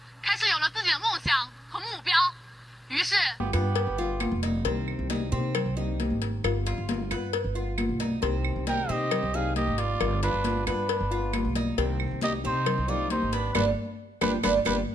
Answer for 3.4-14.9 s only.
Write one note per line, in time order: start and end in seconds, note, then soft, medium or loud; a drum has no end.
3.40 3.55 G1 medium
3.40 3.52 G3 soft
3.40 3.53 B3 medium
3.40 3.52 F4 medium
3.40 3.54 G4 loud
3.53 3.85 G2 loud
3.53 4.39 B3 medium
3.53 3.75 B3 medium
3.53 3.75 F4 medium
3.53 4.39 G4 medium
3.53 3.97 B4 medium
3.53 cowbell medium
3.53 high conga soft
3.53 claves medium
3.76 muted nylon-string guitar stroke medium
3.76 cowbell loud
3.76 high conga soft
3.87 4.29 G1 medium
3.98 4.20 B3 medium
3.98 4.20 F4 medium
3.98 4.42 F4 medium
3.98 high conga soft
4.20 4.64 G3 medium
4.20 4.64 B3 medium
4.20 4.65 F4 medium
4.20 cowbell medium
4.20 high conga medium
4.20 claves medium
4.31 4.63 F1 loud
4.43 4.64 D#4 medium
4.43 cowbell medium
4.43 high conga medium
4.65 4.97 C2 loud
4.65 5.09 C3 medium
4.65 5.09 D#3 medium
4.65 5.09 A#3 medium
4.65 5.08 C4 medium
4.65 5.10 C4 medium
4.65 5.10 G4 medium
4.65 cowbell loud
4.65 high conga soft
4.88 high conga soft
4.88 claves medium
4.99 5.33 C2 medium
5.10 5.31 D#3 soft
5.10 5.32 A#3 medium
5.10 5.31 C4 medium
5.10 5.31 D#4 medium
5.10 5.31 G4 medium
5.10 cowbell medium
5.10 high conga loud
5.32 5.64 C3 loud
5.32 5.54 D#3 medium
5.32 5.54 A#3 medium
5.32 5.75 C4 medium
5.32 5.54 C4 medium
5.32 5.53 G4 medium
5.32 high conga soft
5.55 muted nylon-string guitar stroke medium
5.55 cowbell loud
5.55 high conga soft
5.55 low conga medium
5.55 claves medium
5.66 6.08 C2 medium
5.77 5.98 D#3 medium
5.77 5.99 A#3 medium
5.77 5.99 C4 medium
5.77 6.20 D#4 medium
5.77 5.98 G4 medium
5.77 high conga soft
5.77 low conga medium
6.00 6.43 D#3 medium
6.00 6.43 A#3 medium
6.00 6.44 C4 medium
6.00 6.44 G4 medium
6.00 cowbell medium
6.00 high conga medium
6.10 6.42 G#1 medium
6.22 cowbell medium
6.22 high conga soft
6.43 6.76 G1 loud
6.43 6.87 G3 medium
6.43 6.88 B3 medium
6.43 6.88 F4 medium
6.43 cowbell loud
6.43 claves medium
6.66 7.10 F4 medium
6.66 cowbell medium
6.66 high conga soft
6.78 7.12 G1 medium
6.89 7.10 G3 medium
6.89 7.10 B3 medium
6.89 7.10 F4 medium
6.89 cowbell medium
6.89 high conga loud
7.11 7.42 G2 medium
7.11 7.32 B3 medium
7.11 7.32 F4 medium
7.11 7.54 B4 medium
7.11 cowbell medium
7.11 high conga soft
7.11 claves medium
7.33 muted nylon-string guitar stroke medium
7.33 cowbell loud
7.33 high conga soft
7.44 7.87 G1 medium
7.55 7.77 B3 medium
7.55 7.76 F4 medium
7.55 7.99 F4 medium
7.55 high conga soft
7.77 8.21 G3 medium
7.77 8.21 B3 medium
7.77 8.22 F4 medium
7.77 cowbell medium
7.77 high conga medium
7.77 claves medium
7.89 8.21 B1 medium
8.00 8.21 D#4 medium
8.00 cowbell medium
8.00 high conga medium
8.22 8.54 C2 loud
8.22 8.66 C3 medium
8.22 8.65 D#3 medium
8.22 8.66 A#3 medium
8.22 8.65 C4 medium
8.22 8.66 C4 medium
8.22 8.67 G4 medium
8.22 cowbell loud
8.22 high conga soft
8.45 high conga soft
8.45 claves medium
8.56 8.90 C2 medium
8.67 8.88 D#3 soft
8.67 8.88 A#3 medium
8.67 8.89 C4 medium
8.67 8.88 D#4 medium
8.67 8.88 G4 medium
8.67 8.92 A#4 medium
8.67 8.92 G5 loud
8.67 cowbell medium
8.67 high conga loud
8.89 9.21 C3 medium
8.89 9.11 D#3 medium
8.89 9.11 A#3 medium
8.89 9.32 C4 medium
8.89 9.11 C4 medium
8.89 9.10 G4 medium
8.89 9.36 G4 medium
8.89 9.37 D#5 loud
8.89 high conga soft
9.11 muted nylon-string guitar stroke medium
9.11 cowbell loud
9.11 high conga soft
9.11 low conga medium
9.11 claves medium
9.23 9.65 C2 medium
9.34 9.55 D#3 medium
9.34 9.56 A#3 medium
9.34 9.55 C4 medium
9.34 9.77 D#4 medium
9.34 9.55 G4 medium
9.34 9.56 G#4 medium
9.34 9.56 F5 loud
9.56 9.99 D#3 soft
9.56 10.00 A#3 medium
9.56 10.00 C4 medium
9.56 9.80 G4 medium
9.56 10.00 G4 medium
9.56 9.81 D#5 loud
9.56 cowbell medium
9.56 high conga medium
9.67 9.99 G#1 medium
9.78 10.22 F4 medium
9.78 10.23 D5 medium
9.78 cowbell medium
9.78 high conga soft
10.00 10.32 G1 loud
10.00 10.44 G3 medium
10.00 10.44 B3 medium
10.00 10.44 F4 medium
10.00 cowbell loud
10.00 claves medium
10.23 10.64 D4 medium
10.23 10.66 F4 medium
10.23 10.64 B4 loud
10.23 cowbell medium
10.23 high conga soft
10.34 10.68 G1 medium
10.44 10.66 G3 medium
10.44 10.66 B3 medium
10.44 10.66 F4 medium
10.44 cowbell medium
10.44 high conga loud
10.67 10.98 G2 medium
10.67 10.88 B3 medium
10.67 11.52 D4 medium
10.67 10.88 F4 medium
10.67 11.10 B4 medium
10.67 11.52 B4 medium
10.67 cowbell medium
10.67 high conga soft
10.67 claves medium
10.89 muted nylon-string guitar stroke medium
10.89 cowbell loud
10.89 high conga soft
11.00 11.42 G1 medium
11.11 11.33 B3 medium
11.11 11.32 F4 medium
11.11 11.54 F4 medium
11.11 high conga soft
11.33 11.77 G3 medium
11.33 11.77 B3 medium
11.33 11.78 F4 medium
11.33 cowbell medium
11.33 high conga medium
11.33 claves medium
11.45 11.76 B1 medium
11.55 11.77 D#4 medium
11.55 cowbell medium
11.55 high conga medium
11.77 12.09 C2 loud
11.77 12.21 C3 medium
11.77 12.20 D#3 medium
11.77 12.21 A#3 medium
11.77 12.21 C4 medium
11.77 12.21 G4 medium
11.77 cowbell loud
11.77 high conga soft
12.00 high conga soft
12.00 claves medium
12.11 12.46 C2 medium
12.21 12.43 D#3 medium
12.21 12.44 A#3 medium
12.21 12.43 C4 medium
12.21 12.44 D#4 medium
12.21 12.33 G4 medium
12.21 12.43 G4 medium
12.21 12.33 D#5 loud
12.21 cowbell medium
12.21 high conga loud
12.44 12.76 C3 loud
12.44 12.66 D#3 medium
12.44 12.66 A#3 medium
12.44 12.65 C4 medium
12.44 12.87 C4 medium
12.44 12.91 D#4 medium
12.44 12.65 G4 medium
12.44 12.91 C5 loud
12.44 high conga soft
12.66 muted nylon-string guitar stroke medium
12.66 cowbell loud
12.66 high conga soft
12.66 low conga medium
12.66 claves medium
12.78 13.20 C2 medium
12.88 13.09 D#3 medium
12.88 13.10 A#3 medium
12.88 13.10 C4 medium
12.88 13.31 D#4 medium
12.88 13.11 F4 medium
12.88 13.10 G4 medium
12.88 13.11 D5 loud
12.88 high conga soft
12.88 low conga medium
13.10 13.54 D#3 medium
13.10 13.54 A#3 medium
13.10 13.55 C4 medium
13.10 13.35 D#4 medium
13.10 13.55 G4 medium
13.10 13.35 C5 medium
13.10 cowbell medium
13.10 high conga medium
13.22 13.53 G#1 medium
13.33 13.54 B3 medium
13.33 13.54 D4 medium
13.33 13.55 B4 medium
13.33 cowbell medium
13.33 high conga soft
13.55 13.71 G1 loud
13.55 13.69 G3 loud
13.55 13.69 B3 loud
13.55 13.65 D4 loud
13.55 13.69 D4 medium
13.55 13.70 D4 loud
13.55 13.69 F4 medium
13.55 13.69 G4 medium
13.55 13.66 B4 loud
13.55 cowbell loud
13.55 high conga loud
13.55 claves loud
14.21 14.38 G1 medium
14.21 14.35 G3 loud
14.21 14.35 B3 loud
14.21 14.32 D4 medium
14.21 14.35 D4 medium
14.21 14.36 D4 medium
14.21 14.36 F4 medium
14.21 14.36 G4 loud
14.21 14.33 B4 loud
14.21 cowbell loud
14.21 high conga loud
14.21 claves loud
14.43 14.60 G1 loud
14.43 14.57 G3 loud
14.43 14.57 B3 loud
14.43 14.58 D4 loud
14.43 14.57 D4 loud
14.43 14.54 D4 medium
14.43 14.58 F4 medium
14.43 14.58 G4 medium
14.43 14.55 B4 loud
14.43 cowbell loud
14.43 high conga loud
14.43 claves loud
14.65 14.82 G1 loud
14.65 14.80 G3 loud
14.65 14.80 B3 medium
14.65 14.76 D4 medium
14.65 14.80 D4 medium
14.65 14.80 D4 loud
14.65 14.80 F4 medium
14.65 14.80 G4 medium
14.65 14.77 B4 loud
14.65 cowbell loud
14.65 high conga loud
14.65 claves loud